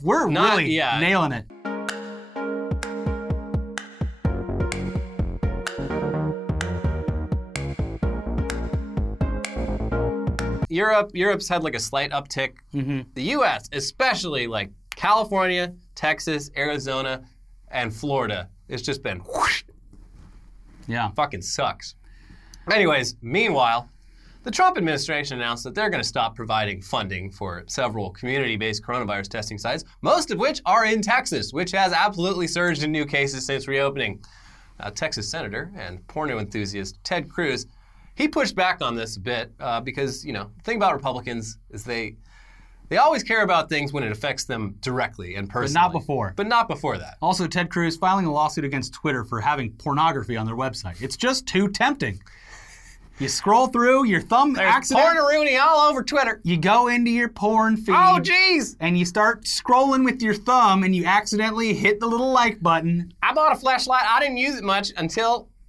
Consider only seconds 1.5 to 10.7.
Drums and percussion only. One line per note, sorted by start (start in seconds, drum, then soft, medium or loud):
1.89 finger snap loud
2.71 kick medium
2.83 finger snap loud
3.06 kick medium
3.30 kick medium
3.54 kick loud
3.78 finger snap loud
4.01 kick medium
4.25 kick loud
4.60 kick medium
4.72 finger snap loud
4.95 kick medium
5.19 kick medium
5.43 kick medium
5.67 finger snap loud
6.49 kick medium
6.61 finger snap loud
6.84 kick medium
7.08 kick medium
7.32 kick medium
7.56 finger snap loud
7.79 kick medium
8.03 kick loud
8.38 kick medium
8.50 finger snap loud
8.73 kick medium
8.97 kick medium
9.21 kick loud
9.45 finger snap loud
10.27 kick medium
10.39 finger snap loud